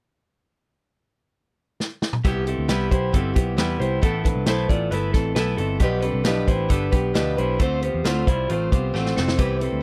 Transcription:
1.80 snare
2.02 snare
2.13 mid tom
2.24 C2 C3 G3 B3 E4 G4, kick, closed hi-hat
2.45 B3 C4 E4 G4 A4, closed hi-hat
2.59 D2
2.68 C2 C3 G3 B3 E4 G4 B4, snare, closed hi-hat
2.90 B1 B3 E4 G4 C5, kick, closed hi-hat
3.13 G1 G3 B3 C4 E4 G4 A4, kick, closed hi-hat
3.34 B1 B3 E4 G4, kick, closed hi-hat
3.57 E2 C3 G3 B3 E4 G4 B4, snare, closed hi-hat
3.79 C2 B3 E4 G4 C5, closed hi-hat
4.02 A1 A3 B3 E4 A4, kick, closed hi-hat
4.24 B3 D4 E4 A4 B4, kick, closed hi-hat
4.36 C2
4.46 B1 A3 B3 E4 A4 C5, snare, closed hi-hat
4.68 A1 B3 E4 F4 A4 D5, kick, closed hi-hat
4.91 G1 A3 B3 E4 A4 B4, closed hi-hat
5.13 A1 B3 C4 E4 A4, kick, snare, closed hi-hat
5.35 B1 A3 B3 E4 A4 B4, snare, closed hi-hat
5.57 G1 B3 C4 E4 A4, closed hi-hat
5.80 B1 B2 F3 B3 D4 G4 B4, kick, closed hi-hat
6.02 B3 C4 D4 G4 A4 B4, closed hi-hat
6.14 C2
6.24 B1 B2 F3 B3 D4 G4 B4, snare, closed hi-hat
6.47 A1 B3 D4 E4 G4 B4 C5, kick, closed hi-hat
6.69 G1 B3 D4 G4 A4 B4, kick, closed hi-hat
6.91 B1 B3 D4 G4 B4, kick, closed hi-hat
7.14 D2 B2 F3 B3 D4 G4 B4, snare, closed hi-hat
7.37 B1 B3 D4 E4 G4 B4 C5, closed hi-hat
7.59 D2 D3 A3 C4 F4 A4 C5, kick, closed hi-hat
7.82 B3 C4 F4 G4 C5, closed hi-hat
7.94 E2
8.04 D2 D3 A3 C4 F4 C5, snare, closed hi-hat
8.27 C2 G3 C4 E4 F4 C5, kick, closed hi-hat
8.49 A1 A3 C4 F4 C5, closed hi-hat
8.72 C2 B3 C4 F4 G4 C5, kick, closed hi-hat
8.94 A1 D3 A3 C4 F4 A4 C5, snare
9.06 snare
9.16 F1 C4 F4 A4 C5, snare
9.28 snare
9.37 C2 C3 E3 G3 B3 C4 E4 G4 B4, kick, closed hi-hat
9.59 G3 C4 E4 A4 B4, closed hi-hat
9.73 D2

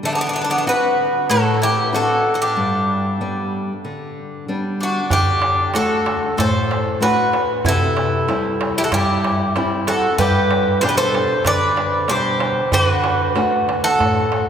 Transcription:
0.03 D3 A3 D4
0.13 B3 D4
0.18 B3 D4
0.27 B3 D4
0.33 B3 D4
0.41 B3 D4
0.50 B3 D4
0.58 B3 D4
0.66 C4 D4 F#4 B4
1.29 A2 F#4 A4
1.62 E4 G4
1.93 C4 D4 F#4 A4
2.34 F#4 A4
2.42 D4 G4
2.57 G2
3.21 G3 B3 D4
3.85 D3
4.48 G3 B3 D4
4.81 D4 F#4
5.10 D3 D4 G4, darbuka dum
5.26 darbuka tek
5.42 darbuka tek
5.74 A3 D4 F#4 A4, darbuka tek
5.90 darbuka tek
6.06 darbuka tek
6.23 darbuka tek
6.37 A2 A4 C5, darbuka tek, darbuka dum
6.71 darbuka tek
7.00 A3 D4 F#4 B4, darbuka tek
7.33 darbuka tek
7.65 C3 E4 A4, darbuka dum
7.81 darbuka tek
7.97 darbuka tek
8.28 G3 C4 E4, darbuka tek
8.45 darbuka tek
8.61 darbuka tek
8.76 E4 G4, darbuka tek
8.84 F#4 A4
8.92 G2 E4 G4, darbuka tek, darbuka dum
9.24 darbuka tek
9.56 G3 C4 E4, darbuka tek
9.87 F#4 A4, darbuka tek
10.18 G2 G4 B4, darbuka dum
10.35 darbuka tek
10.51 darbuka tek
10.81 B2 G3 D4 G4 C5, darbuka tek
10.89 G4 B4
10.97 A4 C5, darbuka tek
11.15 darbuka tek
11.29 darbuka tek
11.44 D3 B4 D5, darbuka tek, darbuka dum
11.77 darbuka tek
12.08 B2 G3 D4 G4 C5, darbuka tek
12.40 darbuka tek
12.72 D3 F#4 B4, darbuka dum
12.89 darbuka tek
13.04 darbuka tek
13.19 darbuka tek
13.35 A3 D4 F#4, darbuka tek
13.53 darbuka tek
13.69 darbuka tek
13.84 F#4 A4, darbuka tek
13.99 A2, darbuka tek, darbuka dum
14.16 darbuka tek
14.32 darbuka tek

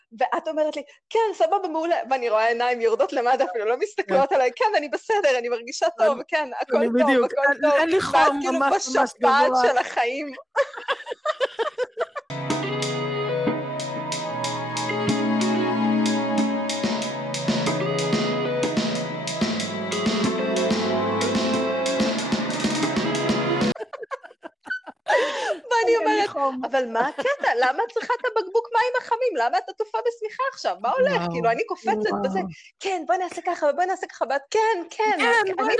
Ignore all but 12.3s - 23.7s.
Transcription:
Already playing: C#3 E3 B3 D#4 E4 F#4 C#5 D#5 G#5
12.50 B3 D#4 E4 G#4, closed hi-hat
12.55 B5
12.64 G#4
12.82 closed hi-hat
13.29 B4
13.47 B3 D#4 E4 G#4
13.80 closed hi-hat
14.12 closed hi-hat
14.26 B2 A3 C#4 D#4 G#4
14.40 A3
14.44 closed hi-hat
14.61 G#5
14.77 closed hi-hat
14.91 G#4
15.08 A3 C#4 D#4 G#4, closed hi-hat
15.41 F#4, closed hi-hat
15.56 F#4
16.06 closed hi-hat
16.38 A3 C#4 D#4 G#4, closed hi-hat
16.69 closed hi-hat
16.83 C#3 E3 B3 E4, snare, riser
17.02 closed hi-hat
17.10 D#5
17.34 closed hi-hat
17.48 snare
17.66 B3 D#4 E4 G#4, closed hi-hat
17.81 G#4
17.99 closed hi-hat
18.13 snare
18.45 B4
18.63 B3 D#4 E4 G#4, closed hi-hat
18.77 snare
18.95 closed hi-hat
19.27 closed hi-hat
19.41 G#2 F#3 A3 C4 F#4, snare
19.54 A4
19.60 closed hi-hat
19.92 G#4 E5, closed hi-hat
20.06 G#4, snare
20.13 G#5
20.24 C4 E4 F#4 A4, closed hi-hat
20.39 C5
20.56 C5 C6, closed hi-hat
20.71 snare
21.21 C5, closed hi-hat
21.35 snare
21.53 C4 E4 F#4 A4, closed hi-hat
21.86 closed hi-hat
22.00 C#3 E3 B3 D#4, snare
22.18 closed hi-hat
22.23 C#5
22.32 snare
22.50 closed hi-hat
22.53 D#5, closed hi-hat
22.60 closed hi-hat
22.64 snare, closed hi-hat
22.69 B5, closed hi-hat
22.75 closed hi-hat
22.83 B3 D#4 E4 G#4, closed hi-hat
22.97 G#4, snare
23.15 closed hi-hat
23.29 snare
23.61 B4, snare
23.64 snare
23.67 snare

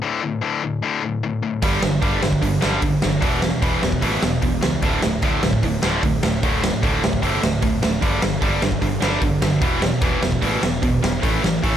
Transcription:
0.02 D2 A2 D3
0.22 D2 A2
0.41 D2 A2 D3
0.63 D2 A2
0.82 D2 A2 D3
1.02 D2 A2
1.23 D2 A2
1.43 D2 A2
1.62 G1 G2 D3 G3, kick, open hi-hat
1.81 G1 G2 D3, snare
2.02 G1 G2 D3 G3, kick, open hi-hat
2.22 G1 G2 D3, snare
2.33 kick
2.42 G1 G2 D3, kick, open hi-hat
2.61 G1 G2 D3 G3, snare
2.82 G1 G2 D3, kick, open hi-hat
3.02 G1 G2 D3, snare
3.21 E1 E2 B2 E3, kick, open hi-hat
3.42 E2 B2, snare
3.62 E1 E2 B2 E3, kick, open hi-hat
3.82 E1 E2 B2, snare
3.92 kick
4.01 A1 E2 B2 E3, kick, open hi-hat
4.22 E1 E2 B2, snare
4.42 E1 E2 B2, kick, open hi-hat
4.61 C#2 E2 B2, snare
4.82 D1 D2 A2 D3, kick, open hi-hat
5.02 D1 D2 A2, snare
5.22 D1 D2 A2 D3, kick, open hi-hat
5.43 D1 D2 A2, snare
5.53 kick
5.63 D1 D2 A2, kick, open hi-hat
5.82 D1 D2 A2 D3, snare
6.02 D1 D2 A2, kick, open hi-hat
6.23 D1 D2 A2, snare
6.43 D1 D2 A2 D3, kick, open hi-hat
6.63 D2 A2, snare
6.82 D1 D2 A2 D3, kick, open hi-hat
7.03 D1 D2 A2, snare
7.13 kick
7.22 G1 D2 A2 D3, kick, open hi-hat
7.42 D1 D2 A2, snare
7.62 D1 D2 A2, kick, open hi-hat
7.82 D1 D2 A2, snare
8.02 G1 G2 D3 G3, kick, open hi-hat
8.22 G1 G2 D3, snare
8.42 G1 G2 D3 G3, kick, open hi-hat
8.62 G1 G2 D3, snare
8.72 kick
8.82 G1 G2 D3, kick, open hi-hat
9.02 G1 G2 D3 G3, snare
9.22 G1 G2 D3, kick, open hi-hat
9.42 G1 G2 D3, snare
9.61 E1 E2 B2 E3, kick, open hi-hat
9.82 E2 B2, snare
10.01 E1 E2 B2 E3, kick, open hi-hat
10.22 E1 E2 B2, snare
10.32 kick
10.42 A1 E2 B2 E3, kick, open hi-hat
10.63 E1 E2 B2, snare
10.83 E1 E2 B2, kick, open hi-hat
11.03 E1 E2 B2, snare
11.22 A1 A2 E3 A3, kick, open hi-hat
11.42 A1 A2 E3, snare
11.62 A1 A2 E3 A3, kick, open hi-hat

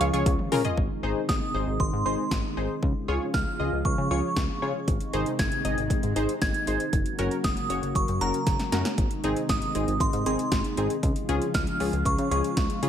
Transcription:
Already playing: C#3 F3 G#3 F4 C#6
0.01 C#2 F4 G#4 C#5 F5, closed hi-hat
0.13 C#2 F4 G#4 C#5, closed hi-hat
0.26 C#2, kick, closed hi-hat, high tom
0.39 mid tom
0.52 C#3 F4 G#4 A#4, mid tom, open hi-hat
0.65 F4 G#4 D#5, closed hi-hat, floor tom
0.77 G#1 C3 D#3 G#3 D#4, kick
1.03 G#1 D#4 G#4 C5
1.29 G#1 D#6, kick, snare
1.54 G#1 D#4 G#4 C5
1.67 G#1
1.80 G#1 C6, kick
1.93 G#2
2.06 G#1 D#4 G#4 C5 C6
2.31 G#1, kick, snare
2.57 G#1 D#4 G#4 C5
2.83 C#2 C#3 F3 G#3 F4, kick
3.08 C#2 F4 G#4 C#5
3.34 C#2 F6, kick, snare
3.60 C#2 F4 G#4 D#5
3.72 C#2
3.85 C#2 C#6, kick
3.98 C#3
4.11 C#2 F4 G#4 C#5 C#6
4.36 C#2, kick, snare
4.62 C#3 F4 G#4 C#5
4.88 G#1 C3 D#3 G#3 D#4, kick, closed hi-hat
5.00 closed hi-hat
5.13 G#1 D#4 G#4 C5, closed hi-hat
5.26 closed hi-hat
5.39 G#1 G#6, kick, snare, closed hi-hat
5.52 closed hi-hat
5.65 G#1 D#4 G#4 D#5, closed hi-hat
5.78 G#1, closed hi-hat
5.90 G#1, kick, closed hi-hat
6.03 G#2, closed hi-hat
6.16 G#1 D#4 G#4 C5, closed hi-hat
6.29 closed hi-hat
6.42 G#1 G#6, kick, snare, closed hi-hat
6.54 closed hi-hat
6.67 G#1 D#4 G#4 C5, closed hi-hat
6.80 closed hi-hat
6.93 F#1 C#3 F#3 A#3 F#4, kick, closed hi-hat
7.06 closed hi-hat
7.19 F#1 C#4 F#4 A#4, closed hi-hat
7.31 closed hi-hat
7.44 F#1 D#6, kick, snare, closed hi-hat
7.57 closed hi-hat
7.70 F#1 C#4 F#4 C#5, closed hi-hat
7.83 F#1, closed hi-hat
7.95 F#1 C#6, kick, closed hi-hat
8.08 F#2, closed hi-hat
8.21 F#1 C#4 F#4 A#4 A#5, closed hi-hat
8.34 closed hi-hat
8.47 F#1, kick, snare, closed hi-hat
8.59 snare, closed hi-hat
8.72 F#2 C#4 F#4 A#4, snare, closed hi-hat
8.85 snare, closed hi-hat
8.98 G#1 C3 D#3 G#3 D#4, kick, closed hi-hat
9.11 closed hi-hat
9.24 G#1 C4 D#4 G#4, closed hi-hat
9.36 closed hi-hat
9.49 G#1 D#6, kick, snare, closed hi-hat
9.62 closed hi-hat
9.75 G#1 C4 D#4 G#4, closed hi-hat
9.88 G#1, closed hi-hat
10.00 G#1 C6, kick, closed hi-hat
10.13 G#2, closed hi-hat
10.26 G#1 C4 D#4 G#4 C6, closed hi-hat
10.39 closed hi-hat
10.52 G#1, kick, snare, closed hi-hat
10.64 closed hi-hat
10.77 G#1 C4 D#4 G#4, closed hi-hat
10.90 closed hi-hat
11.03 C#2 C#3 F3 F4, kick, closed hi-hat
11.16 closed hi-hat
11.29 C#2 C#4 F4 G#4, closed hi-hat
11.42 closed hi-hat
11.54 C#2 F6, kick, snare, closed hi-hat
11.67 closed hi-hat
11.80 C#2 C#4 F4 G#4, open hi-hat
11.93 C#2, closed hi-hat
12.05 C#2 C#6, kick, closed hi-hat
12.18 C#3, closed hi-hat
12.31 C#2 C#4 F4 G#4 C#6, closed hi-hat
12.44 closed hi-hat
12.57 C#2, kick, snare, closed hi-hat
12.70 closed hi-hat
12.83 C#3 C#4 F4 G#4, closed hi-hat

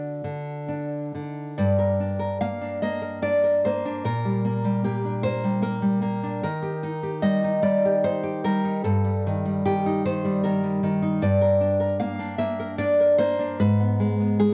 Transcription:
Already playing: D3 D4 F#4
0.24 D3
0.68 D4
1.15 D3
1.58 G2 D5
1.79 A#4
2.00 D4
2.19 A#4
2.41 A#3 F5
2.61 D4
2.82 A#3 D#5
3.02 A#4
3.22 D4 D5
3.44 A#4
3.65 A#3 C5
3.85 D4
4.05 A#2 A#4
4.25 G3
4.45 A#3
4.64 G3
4.84 A#3 G4
5.05 D4
5.23 A#3 C5
5.44 G3
5.62 A#3 A#4
5.82 G3
6.02 A#3
6.23 D4
6.43 D#3 A#4
6.62 G4
6.83 D#4
7.03 G4
7.22 G3 D#5
7.44 D#4
7.62 G3 D5
7.85 G4
8.04 D#4 C5
8.23 G4
8.44 G3 A#4
8.64 D#4
8.84 G2 A4
9.04 G3
9.27 D#3
9.45 G3
9.65 D#3 G4
9.86 D#4
10.05 D#3 C5
10.25 G3
10.43 D#3 A#4
10.63 G3
10.83 D#3
11.02 D#4
11.22 G2 D5
11.41 A#4
11.61 D4
11.80 A#4
12.00 A#3 F5
12.19 D4
12.38 A#3 E5
12.59 A#4
12.78 D4 D5
13.00 A#4
13.18 A#3 C5
13.39 D4
13.60 G#2 B4
13.80 B3
14.00 G#3
14.20 B3
14.40 G#3 G#4

